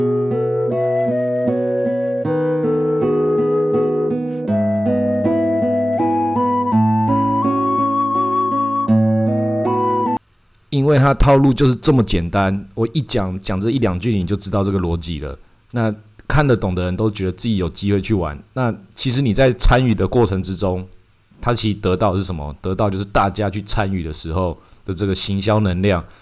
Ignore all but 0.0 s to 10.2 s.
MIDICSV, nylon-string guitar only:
0, 0, Header, 1, 2, 480
1, 0, Start_track
1, 0, Tempo, 766284
1, 1408, Time_signature, 3, 2, 24, 8
1, 1883, Tempo, 745342
1, 3803, Tempo, 725514
1, 5723, Tempo, 779221
1, 6511, End_track
2, 0, Start_track
2, 0, Title_t, "Nylon-string guitar"
2, 0, Program_c, 0, 24
2, 0, Note_on_c, 0, 47, 42
2, 193, Note_on_c, 0, 59, 36
2, 413, Note_off_c, 0, 59, 0
2, 447, Note_on_c, 0, 59, 33
2, 449, Note_on_c, 0, 66, 35
2, 663, Note_off_c, 0, 59, 0
2, 664, Note_off_c, 0, 66, 0
2, 675, Note_on_c, 0, 59, 31
2, 897, Note_off_c, 0, 59, 0
2, 918, Note_on_c, 0, 59, 33
2, 924, Note_on_c, 0, 66, 37
2, 1138, Note_off_c, 0, 59, 0
2, 1141, Note_off_c, 0, 66, 0
2, 1164, Note_on_c, 0, 59, 36
2, 1380, Note_off_c, 0, 47, 0
2, 1382, Note_off_c, 0, 59, 0
2, 1408, Note_on_c, 0, 51, 47
2, 1649, Note_on_c, 0, 59, 35
2, 1860, Note_off_c, 0, 59, 0
2, 1886, Note_on_c, 0, 59, 38
2, 1891, Note_on_c, 0, 66, 36
2, 2098, Note_off_c, 0, 59, 0
2, 2099, Note_off_c, 0, 66, 0
2, 2124, Note_on_c, 0, 59, 34
2, 2333, Note_off_c, 0, 59, 0
2, 2351, Note_on_c, 0, 59, 35
2, 2356, Note_on_c, 0, 66, 40
2, 2566, Note_off_c, 0, 59, 0
2, 2569, Note_off_c, 0, 66, 0
2, 2589, Note_on_c, 0, 59, 40
2, 2807, Note_off_c, 0, 51, 0
2, 2808, Note_off_c, 0, 59, 0
2, 2829, Note_on_c, 0, 44, 53
2, 3075, Note_on_c, 0, 59, 40
2, 3296, Note_off_c, 0, 59, 0
2, 3322, Note_on_c, 0, 59, 40
2, 3329, Note_on_c, 0, 64, 42
2, 3539, Note_off_c, 0, 59, 0
2, 3543, Note_off_c, 0, 64, 0
2, 3565, Note_on_c, 0, 59, 40
2, 3779, Note_off_c, 0, 59, 0
2, 3806, Note_on_c, 0, 59, 32
2, 3807, Note_on_c, 0, 64, 39
2, 4024, Note_off_c, 0, 59, 0
2, 4024, Note_off_c, 0, 64, 0
2, 4046, Note_on_c, 0, 59, 39
2, 4259, Note_off_c, 0, 44, 0
2, 4263, Note_off_c, 0, 59, 0
2, 4287, Note_on_c, 0, 45, 46
2, 4524, Note_on_c, 0, 61, 43
2, 4736, Note_off_c, 0, 61, 0
2, 4764, Note_on_c, 0, 61, 39
2, 4767, Note_on_c, 0, 66, 41
2, 4974, Note_off_c, 0, 61, 0
2, 4975, Note_off_c, 0, 66, 0
2, 4989, Note_on_c, 0, 61, 33
2, 5206, Note_off_c, 0, 61, 0
2, 5231, Note_on_c, 0, 61, 34
2, 5233, Note_on_c, 0, 66, 40
2, 5450, Note_off_c, 0, 61, 0
2, 5450, Note_off_c, 0, 66, 0
2, 5474, Note_on_c, 0, 61, 39
2, 5694, Note_off_c, 0, 45, 0
2, 5696, Note_off_c, 0, 61, 0
2, 5717, Note_on_c, 0, 45, 53
2, 5953, Note_on_c, 0, 59, 37
2, 6169, Note_off_c, 0, 59, 0
2, 6188, Note_on_c, 0, 59, 34
2, 6192, Note_on_c, 0, 66, 39
2, 6412, Note_off_c, 0, 59, 0
2, 6414, Note_off_c, 0, 66, 0
2, 6441, Note_on_c, 0, 59, 36
2, 6511, Note_off_c, 0, 45, 0
2, 6511, Note_off_c, 0, 59, 0
2, 6511, End_track
0, 0, End_of_file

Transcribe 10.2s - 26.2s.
因为它套路就是这么简单。我一讲讲这一两句你就知道这个逻辑了。那看得懂的人都觉得自己有机会去玩。那其实你在参与的过程之中，它其实得到是什么？得到就是大家去参与的时候的这个行销能量。